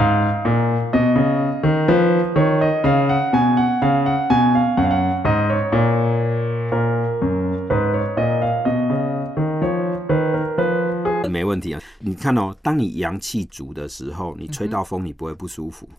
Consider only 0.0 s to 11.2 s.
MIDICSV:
0, 0, Header, 1, 2, 480
1, 0, Start_track
1, 0, Key_signature, 5, "major"
1, 0, Tempo, 964630
1, 1423, Time_signature, 4, 2, 24, 8
1, 5592, End_track
2, 0, Start_track
2, 0, Title_t, "Grand piano"
2, 0, Program_c, 0, 0
2, 0, Note_on_c, 0, 44, 94
2, 0, Note_on_c, 0, 77, 85
2, 132, Note_off_c, 0, 44, 0
2, 224, Note_on_c, 0, 46, 87
2, 372, Note_off_c, 0, 46, 0
2, 450, Note_off_c, 0, 77, 0
2, 464, Note_on_c, 0, 75, 77
2, 466, Note_on_c, 0, 47, 90
2, 575, Note_on_c, 0, 49, 88
2, 581, Note_off_c, 0, 47, 0
2, 726, Note_off_c, 0, 49, 0
2, 813, Note_on_c, 0, 51, 91
2, 929, Note_off_c, 0, 75, 0
2, 934, Note_off_c, 0, 51, 0
2, 937, Note_on_c, 0, 53, 101
2, 938, Note_on_c, 0, 71, 76
2, 1088, Note_off_c, 0, 53, 0
2, 1088, Note_off_c, 0, 71, 0
2, 1173, Note_on_c, 0, 51, 93
2, 1175, Note_on_c, 0, 73, 80
2, 1295, Note_off_c, 0, 73, 0
2, 1300, Note_on_c, 0, 75, 73
2, 1325, Note_off_c, 0, 51, 0
2, 1413, Note_on_c, 0, 49, 100
2, 1418, Note_off_c, 0, 75, 0
2, 1419, Note_on_c, 0, 77, 84
2, 1537, Note_off_c, 0, 77, 0
2, 1539, Note_on_c, 0, 78, 78
2, 1565, Note_off_c, 0, 49, 0
2, 1657, Note_on_c, 0, 47, 84
2, 1658, Note_off_c, 0, 78, 0
2, 1661, Note_on_c, 0, 80, 78
2, 1777, Note_on_c, 0, 78, 77
2, 1779, Note_off_c, 0, 80, 0
2, 1808, Note_off_c, 0, 47, 0
2, 1897, Note_off_c, 0, 78, 0
2, 1900, Note_on_c, 0, 49, 91
2, 1900, Note_on_c, 0, 77, 81
2, 2019, Note_off_c, 0, 77, 0
2, 2021, Note_on_c, 0, 78, 76
2, 2051, Note_off_c, 0, 49, 0
2, 2139, Note_off_c, 0, 78, 0
2, 2140, Note_on_c, 0, 47, 91
2, 2140, Note_on_c, 0, 80, 87
2, 2259, Note_off_c, 0, 80, 0
2, 2264, Note_on_c, 0, 77, 76
2, 2291, Note_off_c, 0, 47, 0
2, 2375, Note_on_c, 0, 78, 75
2, 2376, Note_on_c, 0, 42, 82
2, 2381, Note_off_c, 0, 77, 0
2, 2400, Note_off_c, 0, 78, 0
2, 2410, Note_on_c, 0, 77, 70
2, 2442, Note_on_c, 0, 78, 76
2, 2450, Note_off_c, 0, 77, 0
2, 2528, Note_off_c, 0, 42, 0
2, 2552, Note_off_c, 0, 78, 0
2, 2611, Note_on_c, 0, 44, 81
2, 2614, Note_on_c, 0, 75, 79
2, 2735, Note_on_c, 0, 73, 72
2, 2736, Note_off_c, 0, 75, 0
2, 2765, Note_off_c, 0, 44, 0
2, 2848, Note_on_c, 0, 46, 95
2, 3324, Note_off_c, 0, 46, 0
2, 3324, Note_off_c, 0, 73, 0
2, 3343, Note_on_c, 0, 46, 74
2, 3344, Note_on_c, 0, 70, 65
2, 3494, Note_off_c, 0, 46, 0
2, 3592, Note_on_c, 0, 42, 69
2, 3741, Note_off_c, 0, 42, 0
2, 3814, Note_off_c, 0, 70, 0
2, 3831, Note_on_c, 0, 71, 67
2, 3833, Note_on_c, 0, 44, 73
2, 3948, Note_off_c, 0, 71, 0
2, 3950, Note_on_c, 0, 73, 59
2, 3982, Note_off_c, 0, 44, 0
2, 4065, Note_on_c, 0, 46, 70
2, 4067, Note_off_c, 0, 73, 0
2, 4067, Note_on_c, 0, 75, 67
2, 4185, Note_off_c, 0, 75, 0
2, 4188, Note_on_c, 0, 77, 65
2, 4216, Note_off_c, 0, 46, 0
2, 4306, Note_off_c, 0, 77, 0
2, 4306, Note_on_c, 0, 75, 64
2, 4308, Note_on_c, 0, 47, 66
2, 4426, Note_off_c, 0, 47, 0
2, 4427, Note_on_c, 0, 49, 66
2, 4576, Note_off_c, 0, 49, 0
2, 4662, Note_on_c, 0, 51, 73
2, 4772, Note_off_c, 0, 75, 0
2, 4781, Note_off_c, 0, 51, 0
2, 4785, Note_on_c, 0, 53, 71
2, 4788, Note_on_c, 0, 73, 65
2, 4934, Note_off_c, 0, 53, 0
2, 4936, Note_off_c, 0, 73, 0
2, 5023, Note_on_c, 0, 51, 80
2, 5024, Note_on_c, 0, 71, 69
2, 5142, Note_off_c, 0, 71, 0
2, 5144, Note_on_c, 0, 70, 62
2, 5172, Note_off_c, 0, 51, 0
2, 5262, Note_off_c, 0, 70, 0
2, 5264, Note_on_c, 0, 53, 71
2, 5267, Note_on_c, 0, 71, 82
2, 5415, Note_off_c, 0, 71, 0
2, 5499, Note_on_c, 0, 68, 81
2, 5592, Note_off_c, 0, 53, 0
2, 5592, Note_off_c, 0, 68, 0
2, 5592, End_track
0, 0, End_of_file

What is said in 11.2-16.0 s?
没问题啊，你看哦，当你阳气足的时候，你吹到风，你不会不舒服。